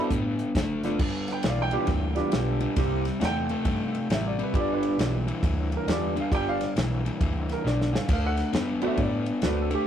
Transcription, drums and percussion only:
0.10 kick, closed hi-hat
0.39 closed hi-hat
0.55 kick, snare, closed hi-hat
0.83 snare, closed hi-hat
0.99 kick, crash
1.28 snare, ride
1.43 snare, ride
1.71 ride
1.87 kick, snare, ride
2.16 snare, ride
2.32 snare, ride
2.60 ride
2.76 kick, snare, ride
3.05 snare, ride
3.21 snare, ride
3.49 ride
3.65 kick, ride
3.95 ride
4.10 snare, ride
4.39 ride
4.54 kick, ride
4.83 ride
4.99 snare, ride
5.28 ride
5.43 kick, ride
5.72 ride
5.88 snare, ride
6.17 ride
6.32 kick, snare, ride
6.61 snare, ride
6.76 snare, ride
7.06 ride
7.21 kick, ride
7.49 snare, ride
7.67 snare
7.81 snare
7.95 snare
8.09 kick, snare, ride, crash
8.37 snare, ride
8.53 snare, ride
8.82 ride
8.97 kick, ride
9.26 ride
9.42 snare, ride
9.71 ride

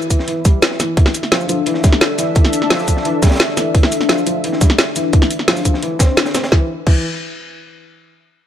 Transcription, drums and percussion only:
0.02 cabasa
0.10 kick, closed hi-hat, cabasa
0.19 snare
0.28 closed hi-hat
0.45 kick, closed hi-hat, cabasa
0.62 snare, closed hi-hat, cabasa
0.71 snare
0.80 snare, closed hi-hat, cabasa
0.97 kick, closed hi-hat
1.06 snare
1.14 closed hi-hat, cabasa
1.23 snare, closed hi-hat
1.32 snare, closed hi-hat
1.41 cabasa
1.49 closed hi-hat, cabasa
1.66 closed hi-hat
1.74 snare
1.84 kick, snare, closed hi-hat, cabasa
1.93 snare
2.01 snare, closed hi-hat, cabasa
2.18 snare, closed hi-hat, cabasa
2.35 kick, closed hi-hat
2.45 snare, closed hi-hat
2.53 closed hi-hat, cabasa
2.62 snare
2.70 snare, closed hi-hat, open hi-hat
2.79 snare, cabasa
2.88 kick, closed hi-hat, cabasa
2.97 snare
3.05 closed hi-hat
3.22 kick, snare, closed hi-hat, cabasa
3.27 snare, closed hi-hat
3.31 snare, closed hi-hat
3.36 snare, closed hi-hat
3.39 snare, closed hi-hat, cabasa
3.49 snare
3.57 snare, closed hi-hat, cabasa
3.75 kick, closed hi-hat
3.83 snare
3.92 closed hi-hat, cabasa
4.01 snare, closed hi-hat
4.09 snare, closed hi-hat
4.18 cabasa
4.27 closed hi-hat, cabasa
4.44 closed hi-hat
4.52 snare
4.61 kick, snare, closed hi-hat, cabasa
4.70 snare
4.79 snare, closed hi-hat, cabasa
4.96 snare, closed hi-hat, cabasa
5.13 kick, closed hi-hat
5.22 snare, closed hi-hat
5.31 closed hi-hat, cabasa
5.39 snare
5.48 snare, closed hi-hat, open hi-hat
5.57 snare, cabasa
5.65 kick, closed hi-hat, cabasa
5.74 snare
5.83 closed hi-hat
5.99 kick, snare, closed hi-hat, cabasa
6.17 snare, closed hi-hat, cabasa
6.26 snare, closed hi-hat, cabasa
6.34 snare, closed hi-hat, cabasa
6.44 snare, closed hi-hat
6.52 kick, snare
6.87 kick, crash

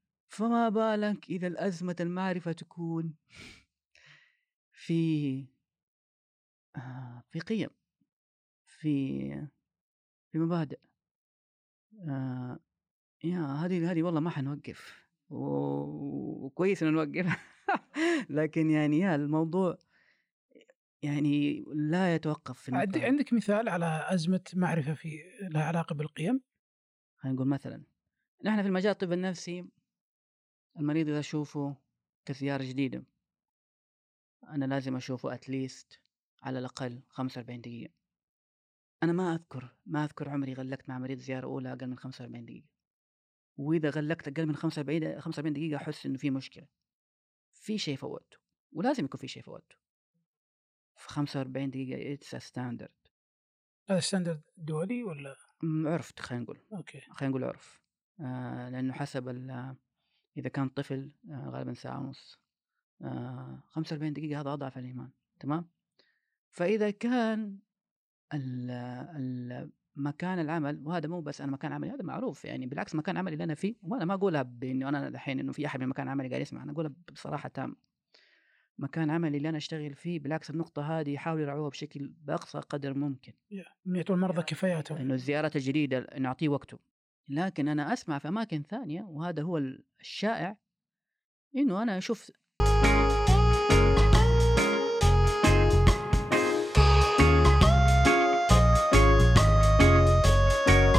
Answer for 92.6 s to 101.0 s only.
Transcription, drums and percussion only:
92.66 closed hi-hat
92.84 closed hi-hat
93.10 closed hi-hat
93.27 closed hi-hat
93.53 closed hi-hat
93.70 closed hi-hat
93.97 cross-stick
94.13 kick, cross-stick, closed hi-hat
94.40 closed hi-hat
94.57 closed hi-hat
95.01 closed hi-hat
95.27 closed hi-hat
95.44 closed hi-hat
95.70 closed hi-hat
95.87 kick, cross-stick, closed hi-hat
96.13 kick, closed hi-hat
96.31 open hi-hat
96.75 crash
97.01 closed hi-hat
97.18 closed hi-hat
97.44 cross-stick, closed hi-hat
97.61 kick, cross-stick, closed hi-hat
97.88 closed hi-hat
98.05 closed hi-hat
98.49 closed hi-hat
98.75 closed hi-hat
98.93 closed hi-hat
99.19 closed hi-hat
99.36 kick, cross-stick, closed hi-hat
99.63 closed hi-hat
99.80 closed hi-hat
100.06 closed hi-hat
100.24 closed hi-hat
100.50 closed hi-hat
100.67 closed hi-hat
100.94 cross-stick, closed hi-hat

